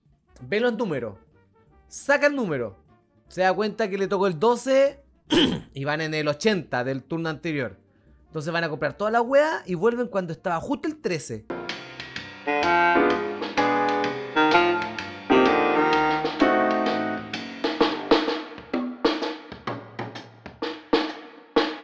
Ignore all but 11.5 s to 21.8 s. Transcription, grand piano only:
12.95 G#3 B3 D4 F4
13.57 G#3 B3 D4 G#4
15.30 F3 A#3 D#4 G4
16.40 A3 C4 D#4 F#4

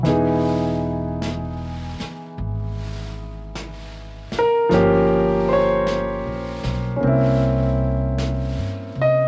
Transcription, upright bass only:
0.05 E1
2.01 muted upright bass stroke
2.38 G#1
4.33 muted upright bass stroke
4.71 G1
6.26 A#1
6.64 B1
7.03 C2
8.58 G2
8.96 C3

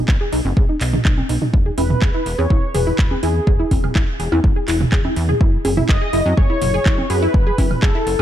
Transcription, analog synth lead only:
1.78 B4
2.38 C#5
2.74 B4
3.23 G#4
5.89 D#5
6.37 C#5
7.10 B4
7.82 A4

